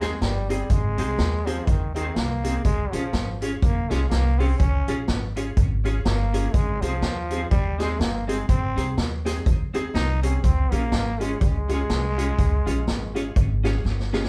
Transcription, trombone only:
Already playing: G#3
0.22 G3
0.50 G3
0.71 G#3
1.48 F3
1.67 D#3
1.95 D#3
2.16 A#3
2.65 G#3
2.93 F3
3.63 A#3
3.91 G#3
4.10 A#3
4.38 C4
4.59 C#4
6.06 A#3
6.54 G#3
6.81 F3
7.51 G3
7.79 G#3
7.99 A#3
8.28 G#3
8.49 C4
9.95 D#4
10.23 C#4
10.43 C4
10.72 A#3
11.20 G#3
11.40 G#3

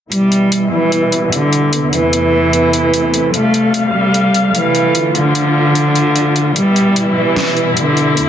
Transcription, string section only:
0.11 B2 E3 G3 E4
1.73 E2 C3 A3 B3 E4
3.34 G3 F5
4.95 D3 F3 F4
6.56 B2 E3 G3 E4
8.17 E2 C3 A3 B3

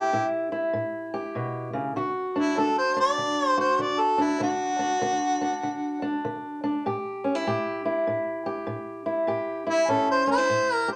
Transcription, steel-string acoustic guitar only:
Already playing: E4 G4
0.13 A2 E4
0.52 E4
0.73 A2
1.14 G4
1.35 B2
1.73 C#3
1.96 D3 F#4
2.36 D4
2.57 D3 D4
2.96 D4
3.18 D3
3.58 F#4
3.79 D3
4.18 D4
4.40 D3 D4
4.79 D4
5.01 D3 D4
5.41 D4
5.63 D3
6.02 D4
6.25 D3
6.64 D4
6.86 A2 G4
7.24 C#4
7.35 E4
7.47 A2 G4
7.85 E4
8.07 A2
8.46 G4
8.67 A2
9.06 E4
9.27 A2 G4
9.67 E4
9.88 A2 C#4
10.27 C#4
10.38 E4
10.49 A2
10.88 G4

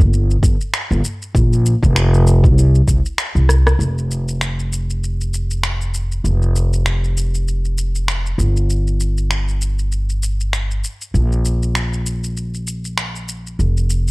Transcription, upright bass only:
0.00 G1
0.43 G1
0.91 G1
1.35 A#1
1.83 F1
2.44 C2
2.88 C2
3.35 C2
3.79 F1
6.24 F1
8.38 G1
11.14 A#1
13.59 F1

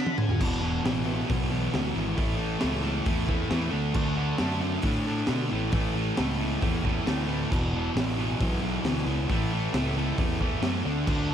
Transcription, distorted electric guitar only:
Already playing: D3 D4
0.40 E2 B2 E3
0.62 E2 B2 E3
0.83 E2 B2 E3
1.05 E2 B2 E3
1.27 E2 B2 E3
1.50 E2 B2 E3
1.73 E2 B2 E3
1.94 E2 B2 E3
2.14 A2 E3 A3
2.36 A2 E3 A3
2.59 A2 E3 A3
2.82 A2 E3 A3
3.05 A2 E3 A3
3.27 A2 E3 A3
3.49 A2 E3 A3
3.70 D3 A3 D4
3.94 D3 A3 D4
4.16 D3 A3 D4
4.39 D3 A3 D4
4.61 D3 A3 D4
4.82 D3 A3 D4
5.07 D3 A3 D4
5.28 D3 A3 D4
5.50 A2 E3 A3
5.73 A2 E3 A3
5.94 A2 E3 A3
6.16 A2 E3 A3
6.38 A2 E3 A3
6.60 A2 E3 A3
6.83 A2 E3 A3
7.05 A2 E3 A3
7.26 A2 E3 A3
7.50 E2 B2 E3
7.74 E2 B2 E3
7.95 E2 B2 E3
8.17 E2 B2 E3
8.39 E2 B2 E3
8.61 E2 B2 E3
8.83 E2 B2 E3
9.05 E2 B2 E3
9.29 A2 E3 A3
9.52 A2 E3 A3
9.74 A2 E3 A3
9.96 A2 E3 A3
10.17 A2 E3 A3
10.40 A2 E3 A3
10.61 A2 E3 A3
10.84 D3 A3 D4
11.06 D3 A3 D4
11.29 D3 A3 D4

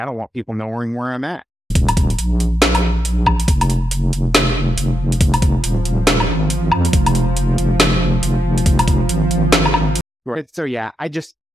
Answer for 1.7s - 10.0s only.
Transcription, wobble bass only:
Already playing: D#1
2.19 A#1
3.48 F1
4.13 F1
4.78 F1
5.64 D#1
6.29 G#1
6.72 F2
6.93 F1
7.58 F1
8.23 F1
9.09 G#1

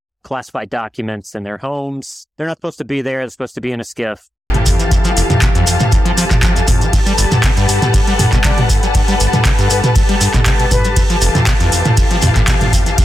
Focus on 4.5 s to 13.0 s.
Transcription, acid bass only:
4.54 A2
4.66 F2
4.79 E3
4.91 F2
5.04 F3
5.16 F1
5.30 F2
5.42 B2
5.55 F2
5.67 F2
5.80 A2
5.92 F2
6.05 F3
6.17 F3
6.30 F3
6.42 F3
6.56 F2
6.67 F2
6.81 F3
6.93 G2
7.06 G3
7.18 G1
7.31 G2
7.43 C3
7.57 G2
7.69 G2
7.82 B2
7.94 G2
8.07 G3
8.19 G2
8.32 B2
8.44 C3
8.58 B2
8.70 G2
8.83 F#3
8.95 G2
9.08 G3
9.20 G1
9.33 G2
9.45 C3
9.58 G2
9.70 G2
9.84 B2
9.96 G2
10.09 G3
10.21 G2
10.34 B2
10.46 C3
10.59 B2
10.71 G2
10.85 F#3
10.96 F2
11.10 F3
11.21 F1
11.35 F2
11.47 B2
11.60 F2
11.72 F2
11.85 A2
11.97 F2
12.11 F3
12.22 F2
12.36 A2
12.48 B2
12.61 A2
12.73 F2
12.86 E3
12.98 F2

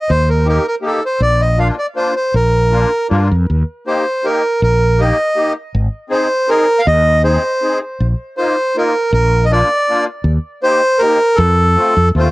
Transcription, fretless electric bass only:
0.10 D#2
1.20 A#1
2.34 A#1
3.11 G2
3.31 F2
3.50 D#2
4.62 A#1
5.75 G#1
6.87 D#2
8.00 A#1
9.12 A#1
10.24 D#2
11.38 F2
11.97 F2
12.15 D#2

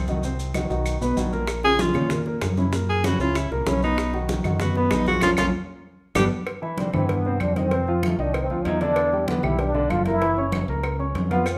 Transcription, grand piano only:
0.09 D#3 D#4 F#4
0.24 C3 C4 C5
0.55 D#3 D#4 F#4
0.70 D#3 D#4 F#4
1.01 B2 B3 B4
1.17 D#3 D#4 F#4
1.32 A#2 A#3 A#4
1.64 C#3 C#4 F4
1.95 C#3 C#4 F4
2.11 A#2 A#3 A#4
2.26 A#2 A#3 A#4
2.58 C#3 C#4 E4
2.73 A#2 A#3 A#4
3.04 C#3 C#4 E4
3.20 C#3 C#4 E4
3.52 A#2 A#3 A#4
3.67 C#3 C#4 E4
3.83 B2 B3 B4
4.13 D#3 D#4 F#4
4.44 D#3 D#4 F#4
4.61 B2 B3 B4
4.76 B2 B3 B4
5.07 F3 F4 G#4
5.22 A#3 C#4 F4
5.38 A#3 C#4 F4
6.15 G3 B3 D4
6.62 E3 E4 E5
6.78 C3 C4 C5
6.94 E3 E4 E5
7.26 C3 C4 C5
7.57 D#3 D#4 D#5
7.72 C3 C4 C5
7.88 F3 F4 F5
8.19 D#3 D#4 D#5
8.50 F3 F4 F5
8.81 D3 D4 D5
9.13 G3 G4 G5
9.28 D3 D4 D5
9.43 G3 G4 G5
9.75 D3 D4 D5
10.07 A#3 A#4 A#5
10.22 E3 E4 E5
10.38 C#4 C#5 C#6
10.69 A#3 A#4 A#5
10.99 C#4 C#5 C#6
11.31 F3 F4 F5

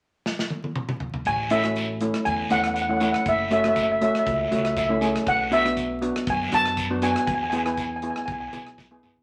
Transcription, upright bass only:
1.26 A1
2.26 E2
2.51 E2
3.26 F#1
4.27 C#2
4.52 C#2
5.27 B1
6.27 F#2
6.52 F#2
7.28 E2
8.28 B1
8.53 B1

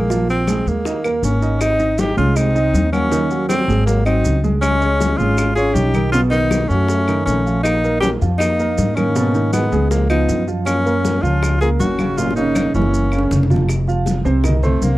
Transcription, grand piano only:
0.10 F3 F4
0.48 G#3 G#4
0.85 D#4 D#5
1.05 A#3 A#4
1.42 D#4 D#5
1.80 D#4 D#5
2.17 G#3 G#4
2.55 D#4 D#5
2.93 F#3 F#4
3.12 D#3 D#4
3.31 F#3 F#4
3.68 G#3 G#4
4.06 F#3 F#4
4.44 G#3 G#4
4.82 C#4 C#5
5.20 G#3 G#4
5.57 C#4 C#5
5.95 D#3 D#4
6.14 B2 B3
6.32 D#3 D#4
6.70 F#3 F#4
7.08 D#3 D#4
7.46 F3 F4
7.84 A#3 A#4
8.22 F3 F4
8.60 A#3 A#4
8.97 D#3 D#4
9.15 B2 B3
9.35 D#3 D#4
9.72 G#3 G#4
10.10 F3 F4
10.48 F3 F4
10.86 A#3 A#4
11.23 F3 F4
11.62 A#3 A#4
12.00 C#3 C#4
12.18 A#2 A#3
12.37 C#3 C#4
12.75 E3 E4
13.13 C#3 C#4
13.50 F3 F4
13.88 F3 F4 F5
14.25 C3 C4 C5
14.44 D#3 D#4 D#5
14.63 C4 C5 C6

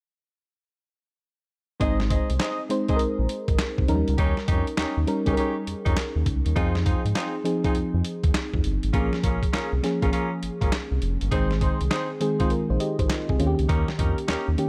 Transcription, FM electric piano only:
1.80 G#3 C4 D#4 C5
2.69 G#3 C4 D#4 C5
2.89 G#3 C4 D#4 G#4
2.96 A#4
3.88 F3 C#4 D#4 A#4
3.94 G3
5.07 G3 C#4 D#4 A#4
5.26 G3 C#4 D#4 G#4
5.34 A#4
6.56 F3 C4 D#4 G#4
7.44 F3 C4 D#4 G#4
7.64 F3 C4 D#4 G#4
8.94 F3 A#3 C#4 G#4
9.83 F3 A#3 C#4 G#4
10.02 F3 A#3 C#4 G#4
11.31 D#3 G#3 C4 G#4
12.20 D#3 G#3 C4 G#4
12.39 D#3 G#3 C4 F4
12.51 A#4
12.70 D#4 C5
12.80 G4 D#5
12.99 D#4 C5
13.30 C4 G#4
13.39 D#3 A#3 C#4 F4
13.47 G4
14.58 D#3 A#3 C#4 G4

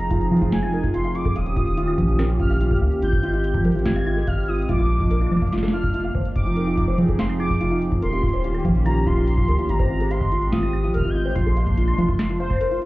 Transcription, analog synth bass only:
Already playing: F1
0.52 F1
0.94 F1
1.36 D#1
1.98 A#1
2.81 C#2
3.02 G#1
3.86 G#1
4.27 G#1
4.69 A#1
5.32 F1
6.15 G#1
6.36 F1
7.19 F1
7.61 F1
8.03 D#1
8.65 A#1
9.48 C#2
9.69 G#1
10.52 G#1
10.94 G#1
11.36 A#1
11.98 F1

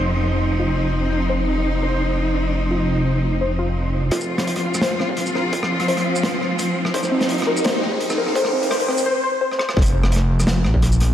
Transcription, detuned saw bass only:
Already playing: F1
4.12 F1
4.65 F1
5.00 A#1
5.53 F1
6.06 F1
6.94 F1
7.47 F1
7.83 A#1
8.35 F1
8.89 F1
9.77 F1
10.30 F1
10.65 A#1

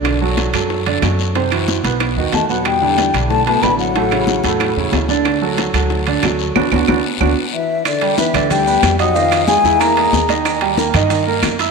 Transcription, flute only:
2.33 A5
2.50 F#5
2.66 G5
3.30 A5
3.46 A5
3.63 B5
3.79 F#5
7.54 E5
7.86 D5
8.18 E5
8.51 G5
8.99 F#5
9.15 F5
9.47 G#5
9.80 A#5

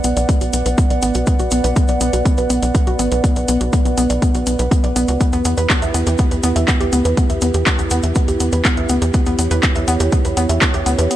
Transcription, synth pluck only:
0.04 B3
0.17 D5
0.29 B3
0.41 F#4
0.53 B3
0.66 B4
0.78 B3
0.90 D5
1.03 B3
1.15 F#4
1.27 B3
1.40 F#4
1.52 B3
1.64 B4
1.76 B3
1.89 D5
2.01 B3
2.13 F#4
2.25 B3
2.38 B4
2.50 B3
2.62 D5
2.75 B3
2.87 F#4
2.99 B3
3.12 B4
3.24 B3
3.36 D5
3.48 B3
3.61 F#4
3.73 B3
3.85 B3
3.98 B3
4.10 D5
4.22 B3
4.35 F#4
4.47 B3
4.59 B4
4.71 B3
4.84 D5
4.96 B3
5.08 F#4
5.21 B3
5.33 B3
5.45 B3
5.58 B4
5.70 B3
5.82 E5
5.94 B3
6.07 G4
6.19 B3
6.31 B4
6.43 B3
6.56 E5
6.68 B3
6.80 G4
6.93 B3
7.05 B4
7.17 B3
7.30 E5
7.42 B3
7.54 G4
7.66 B3
7.79 B3
7.91 B3
8.03 E5
8.16 B3
8.28 G4
8.40 B3
8.53 B4
8.65 B3
8.77 E5
8.89 B3
9.02 G4
9.14 B3
9.26 B3
9.39 B3
9.51 B4
9.63 B3
9.76 E5
9.88 B3
10.00 G4
10.12 B3
10.25 B4
10.37 B3
10.49 E5
10.62 B3
10.74 G4
10.86 B3
10.99 B4
11.11 B3

